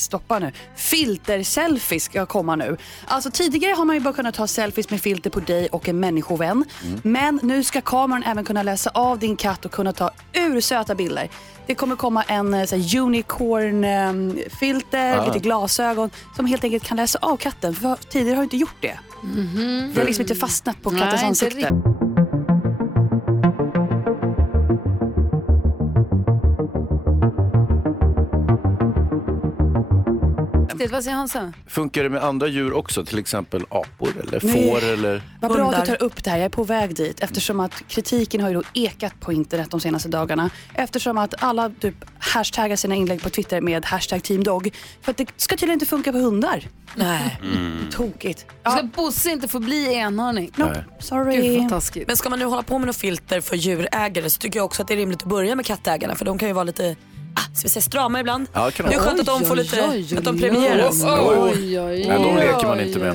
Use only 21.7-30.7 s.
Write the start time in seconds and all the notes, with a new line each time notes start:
21.85 A#2
22.01 A#2
22.17 F3
22.33 D3
22.49 F3
22.64 A#2
22.80 A#3
22.96 A#2
23.12 A#2
23.28 A#2
23.43 F3
23.59 D3
23.75 F3
23.91 A#2
24.06 A#3
24.22 A#2
24.38 D#2
24.54 D#2
24.69 A#2
24.85 G2
25.01 A#2
25.17 D#2
25.33 D#3
25.48 D#2
25.64 D#2
25.80 D#2
25.96 A#2
26.12 G2
26.27 A#2
26.43 D#2
26.59 D#3
26.75 D#2
26.91 D#2
27.06 D#2
27.22 A#2
27.38 G2
27.54 A#2
27.70 D#2
27.85 D#3
28.01 D#2
28.17 D#2
28.33 D#2
28.49 A#2
28.64 G2
28.80 A#2
28.96 D#2
29.12 D#3
29.28 D#2
29.43 D#2
29.59 D#2
29.75 A#2
29.91 G2
30.07 A#2
30.22 D#2
30.38 D#3
30.54 D#2